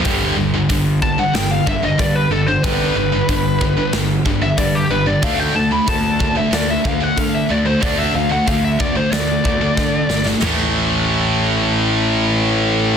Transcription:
<<
  \new Staff \with { instrumentName = "Lead electric guitar" } { \time 4/4 \key g \mixolydian \tempo 4 = 92 r4. a''16 fis''16 g''16 f''16 e''16 dis''16 d''16 b'16 a'16 c''16 | b'2 r8. e''16 d''16 g'16 b'16 d''16 | f''16 g''16 a''16 b''16 a''8. e''16 d''16 e''16 f''16 fis''16 f''16 e''16 d''16 c''16 | d''16 e''16 f''16 fis''16 f''16 e''16 d''16 c''16 d''4.~ d''16 r16 |
r1 | }
  \new Staff \with { instrumentName = "Distorted electric guitar" } { \clef bass \time 4/4 \key g \mixolydian <g, d g>8 <g, d>16 <g, d>16 <g, d>8 <g, d>16 <g, d>16 <g, d>8 <g, d>16 <g, d>16 <g, d>8 <g, d>16 <g, d>16 | <g, d g>8 <g, d>16 <g, d>16 <g, d>8 <g, d>16 <g, d>16 <g, d>8 <g, d>16 <g, d>16 <g, d>8 <g, d>16 <g, d>16 | <d a d'>8 <d a>16 <d a>16 <d a>8 <d a>16 <d a>16 <d a>8 <d a>16 <d a>16 <d a>8 <d a>16 <d a>16 | <d a d'>8 <d a>16 <d a>16 <d a>8 <d a>16 <d a>16 <d a>8 <d a>16 <d a>16 <d a>8 <d a>16 <d a>16 |
<a, e a>1 | }
  \new Staff \with { instrumentName = "Distorted electric guitar" } { \clef bass \time 4/4 \key g \mixolydian <g, d g>8 <g, d>16 <g, d>16 <g, d>8 <g, d>16 <g, d>16 <g, d>8 <g, d>16 <g, d>16 <g, d>8 <g, d>16 <g, d>16 | <g, d g>8 <g, d>16 <g, d>16 <g, d>8 <g, d>16 <g, d>16 <g, d>8 <g, d>16 <g, d>16 <g, d>8 <g, d>16 <g, d>16 | <d a d'>8 <d a>16 <d a>16 <d a>8 <d a>16 <d a>16 <d a>8 <d a>16 <d a>16 <d a>8 <d a>16 <d a>16 | <d a d'>8 <d a>16 <d a>16 <d a>8 <d a>16 <d a>16 <d a>8 <d a>16 <d a>16 <d a>8 <d a>16 <d a>16 |
<a, e a>1 | }
  \new Staff \with { instrumentName = "Picked electric bass" } { \clef bass \time 4/4 \key g \mixolydian g,,8 g,,8 g,,4 g,,8 g,,8 g,8 g,,8 | g,,8 g,,8 g,,4 g,,8 g,,8 g,8 g,,8 | d,8 d,8 d,4 d,8 d,8 d8 d,8 | d,8 d,8 d,4 d,8 d,8 d8 g,,8 |
a,,1 | }
  \new DrumStaff \with { instrumentName = "Drums" } \drummode { \time 4/4 <hho bd>4 <hho bd>8 bd8 <hho sn>8 bd8 <hho bd>4 | <hho bd>4 <hho bd>8 bd8 <hho sn>8 bd8 <hho bd>4 | <hho bd>4 <hho bd>8 bd8 <hho sn>8 bd8 <hho bd>4 | <hho bd>4 <hho bd>8 bd8 <hho sn>8 bd8 <bd sn>8 sn16 sn16 |
<cymc sn tomfh>4 r4 r4 r4 | }
>>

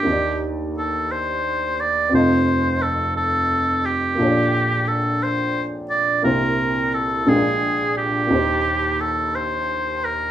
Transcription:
<<
  \new Staff \with { instrumentName = "Oboe" } { \time 6/8 \key bes \major \tempo 4. = 58 g'8 r8 a'8 c''4 d''8 | c''4 a'8 a'4 g'8~ | g'4 a'8 c''8 r8 d''8 | bes'4 a'8 aes'4 g'8~ |
g'4 a'8 c''4 bes'8 | }
  \new Staff \with { instrumentName = "Upright piano" } { \time 6/8 \key bes \major <ees, ees bes ees' g' d''>2. | <f,, f, c' f' a' ees''>2. | <bes,, bes, bes f' a' des'' d''>2. | <c, c bes e' g' c''>4. <bes,, bes, aes d' f' aes' bes'>4. |
<ees, ees bes ees' g' c''>2. | }
>>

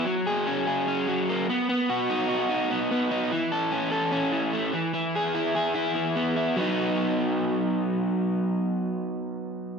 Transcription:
\new Staff \with { instrumentName = "Overdriven electric guitar" } { \time 4/4 \key b \major \tempo 4 = 147 fis8 gis'8 cis'8 gis'8 cis'8 fis8 ais8 b8 | b8 fis'8 dis'8 fis'8 dis'8 b8 b8 dis'8 | e8 a'8 cis'8 a'8 cis'8 e8 a8 e8 | e8 gis'8 e'8 gis'8 e'8 e8 b8 e'8 |
<fis b dis'>1~ | <fis b dis'>1 | }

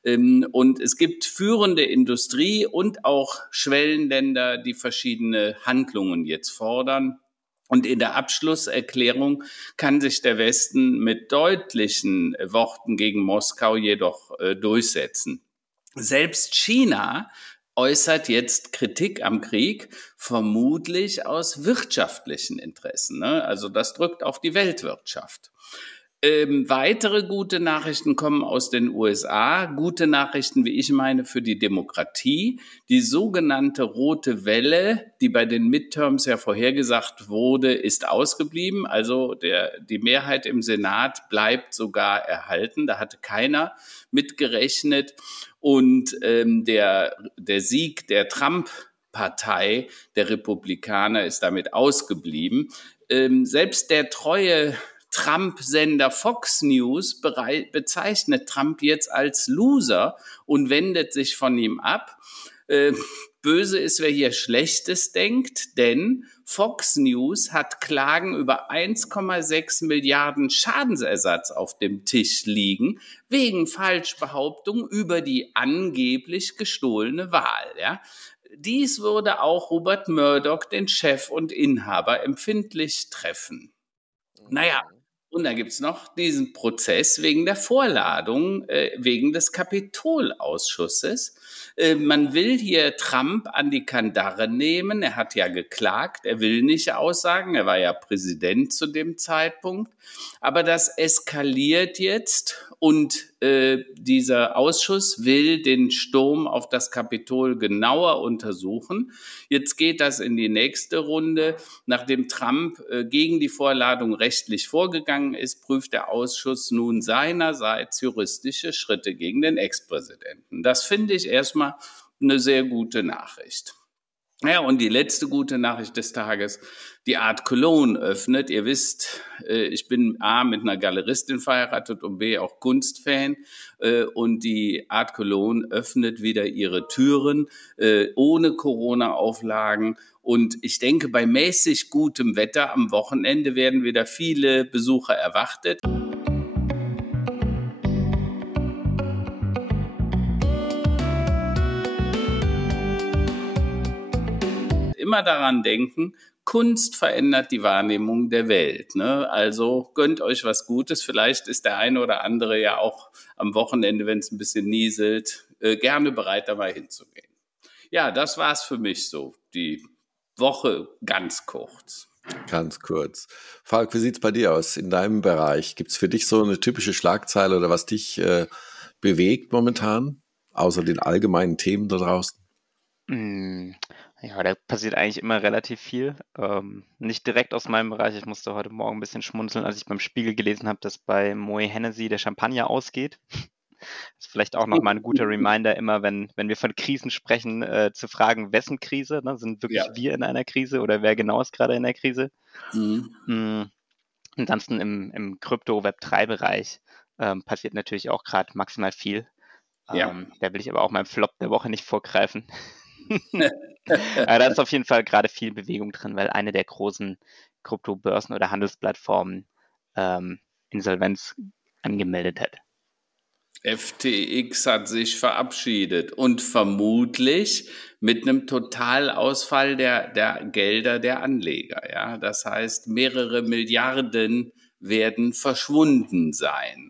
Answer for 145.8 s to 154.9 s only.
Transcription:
<<
  \new Staff \with { instrumentName = "Alto saxophone" } { \time 4/4 \key b \minor \tempo 4 = 105 r1 | r1 | d'4 e'4 fis'4 a'8 g'8~ | g'2~ g'8 r4. | }
  \new Staff \with { instrumentName = "FM electric piano" } { \time 4/4 \key b \minor <a b d' fis'>2.~ <a b d' fis'>8 <g b d' fis'>8~ | <g b d' fis'>2.~ <g b d' fis'>8 r8 | <a b d' fis'>4. r4. <a b d' fis'>8 <g b d' fis''>8~ | <g b d' fis''>4 r2 <g b d' fis'>8 <g b d' e'>8 | }
  \new Staff \with { instrumentName = "Clean electric guitar" } { \time 4/4 \key b \minor b16 r8 d'16 r8 cis'16 r8. b16 a16 r8 g16 r16 | g16 r8 d'16 r8 cis'16 r8. b16 a16 r8 fis16 r16 | b16 r8 d'16 r8 cis'16 r8. b16 a16 r8 g16 r16 | g16 r8 d'16 r8 cis'16 r8. b16 a16 r8 g16 r16 | }
  \new Staff \with { instrumentName = "Slap bass" } { \clef bass \time 4/4 \key b \minor b,,16 r8 cis,16 r16 b,,16 b,8 r16 b,16 r16 b,,16 b,16 r16 g,,16 fis,,16 | g,,16 r8 b,,16 r16 g,,16 g,8 r16 g,16 r16 g,,16 r16 a,,16 b,,16 bes,,16 | b,,16 r8 a,,16 cis,8 b,,8 b,8 r16 b,,16 r16 b,,16 g,,16 fis,,16 | g,,8 r16 g,,16 r8 b,,8. r16 a,,8 r8 g,,8 | }
  \new DrumStaff \with { instrumentName = "Drums" } \drummode { \time 4/4 r4 r4 r4 r4 | r4 r4 r4 r4 | <hh bd>8 hh16 bd16 <hh sn>8 <hh bd>8 <hh bd>8 hh8 <hh sn>8 <hh bd>8 | hh8 hh16 bd16 <hh sn>8 <hh bd>8 hh8 hh8 <hh sn>8 <hh bd>8 | }
>>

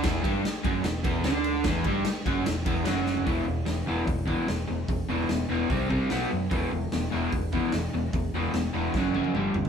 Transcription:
<<
  \new Staff \with { instrumentName = "Overdriven electric guitar" } { \clef bass \time 4/4 \key e \minor \tempo 4 = 148 <e, e>8 <g, g>8 r8 <fis, fis>8 e,8 <e, e>8 <d d'>4 | <e, e>8 <g, g>8 r8 <fis, fis>8 e,8 <e, e>8 <fis, fis>4 | <e, b, e>8 <e, b,>8 <e, b,>8 <e, b, e>8 <e, b,>8 <e, b, e>8 <e, b,>8 <e, b,>8 | <e, b,>8 <e, b, e>8 <e, b,>8 <e, b, e>8 <c g c'>8 <c g c'>8 <b, fis b>8 <b, fis>8 |
<e, b, e>8 <e, b,>8 <e, b,>8 <e, b, e>8 <e, b,>8 <e, b, e>8 <e, b,>8 <e, b,>8 | <e, b,>8 <e, b, e>8 <e, b,>8 <e, b, e>8 <fis, cis fis>8 <fis, cis fis>8 <g, d g>8 <g, d>8 | }
  \new Staff \with { instrumentName = "Picked electric bass" } { \clef bass \time 4/4 \key e \minor e,,8 g,,8 r8 fis,,8 e,,8 e,,8 d,4 | e,,8 g,,8 r8 fis,,8 e,,8 e,,8 fis,,4 | e,,8 e,,8 e,,8 e,,8 e,,4 e,,8 e,,8 | e,,8 e,,8 e,,8 e,,8 c,4 b,,8 fis,8 |
e,,8 e,,8 e,,8 e,,8 e,,4 e,,8 e,,8 | e,,8 e,,8 e,,8 e,,8 fis,,4 g,,8 g,,8 | }
  \new DrumStaff \with { instrumentName = "Drums" } \drummode { \time 4/4 <bd cymr sn>8 <bd cymr>8 <cymr sn>8 <bd cymr>8 <cymr sn>8 <bd cymr>8 <cymr sn>8 cymr8 | <bd cymr sn>8 <bd cymr>8 <cymr sn>8 <bd cymr>8 <cymr sn>8 <bd cymr>8 <cymr sn>8 sn16 tomfh16 | <hho bd>4 <hho sn>4 <hho bd>8 bd8 <hho sn>4 | <hho bd>4 <hho sn>4 <hho bd>8 bd8 <hho sn>4 |
<hho bd>4 <hho sn>4 <hho bd>8 bd8 <hho sn>4 | <hho bd>4 <hho sn>4 <bd sn>8 tommh16 tommh16 toml8 tomfh16 tomfh16 | }
>>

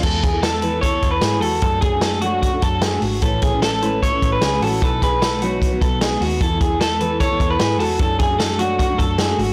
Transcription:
<<
  \new Staff \with { instrumentName = "Clean electric guitar" } { \time 4/4 \key e \mixolydian \tempo 4 = 151 r4 a'4 cis''8. b'8. a'8~ | a'8 gis'4 fis'8 fis'8 a'4 r8 | r4 a'4 cis''8. b'8. a'8 | b'8 b'2. r8 |
r4 a'4 cis''8. b'8. a'8~ | a'8 gis'4 fis'8 fis'8 a'4 r8 | }
  \new Staff \with { instrumentName = "Clean electric guitar" } { \time 4/4 \key e \mixolydian a'8 gis'8 a'8 b'8 a'4 gis'8 fis'8 | a'8 gis'8 a'8 fis'4 a'8 gis'8 fis'8 | a'8 gis'8 a'8 b'8 a'4 gis'8 fis'8 | a'8 gis'8 a'8 fis'4 a'8 gis'8 fis'8 |
a'8 gis'8 a'8 b'8 a'4 gis'8 fis'8 | a'8 gis'8 a'8 fis'4 a'8 gis'8 fis'8 | }
  \new Staff \with { instrumentName = "Steel-string acoustic guitar" } { \time 4/4 \key e \mixolydian <e b e' a'>8. <b e' a'>8. <e b e' a'>8. <e b e' a'>4 <b e' a'>8. | <fis a d' fis'>8. <a d' fis'>8. <fis a d' fis'>8. <fis a d' fis'>4 <a d' fis'>8. | <a cis' e' b'>8. <cis' e' b'>8. <a cis' e' b'>8. <a cis' e' b'>4 <cis' e' b'>8. | <fis b dis' b'>8. <b dis' b'>8. <b, fis b dis' b'>8. <b, fis b dis' b'>4 <b dis' b'>8. |
<e b e' a'>8. <b e' a'>8. <e b e' a'>8. <e b e' a'>4 <b e' a'>8. | <fis a d' fis'>8. <a d' fis'>8. <fis a d' fis'>8. <fis a d' fis'>4 <a d' fis'>8. | }
  \new Staff \with { instrumentName = "Picked electric bass" } { \clef bass \time 4/4 \key e \mixolydian e,2~ e,8 e,8 gis,8 e,8 | fis,2~ fis,8 fis,4 gis,,8 | a,,2~ a,,8 a,,8 cis,8 a,,8 | b,,2~ b,,8 b,,4 dis,8 |
e,2~ e,8 e,8 gis,8 e,8 | fis,2~ fis,8 fis,4 gis,,8 | }
  \new DrumStaff \with { instrumentName = "Drums" } \drummode { \time 4/4 <cymc bd>8 <hh bd>8 <hh sn>8 hh8 <hh bd>8 <hh bd>8 <hh sn>8 hho8 | <hh bd>8 <hh bd>8 <hh sn>8 hh8 <hh bd>8 <hh bd>8 <hh sn>8 hho8 | <hh bd>8 <hh bd>8 <hh sn>8 hh8 <hh bd>8 <hh bd>8 <hh sn>8 hho8 | <hh bd>8 <hh bd>8 <hh sn>8 hh8 <hh bd>8 <hh bd>8 <hh sn>8 hho8 |
<hh bd>8 <hh bd>8 <hh sn>8 hh8 <hh bd>8 <hh bd>8 <hh sn>8 hho8 | <hh bd>8 <hh bd>8 <hh sn>8 hh8 <hh bd>8 <hh bd>8 <hh sn>8 hho8 | }
>>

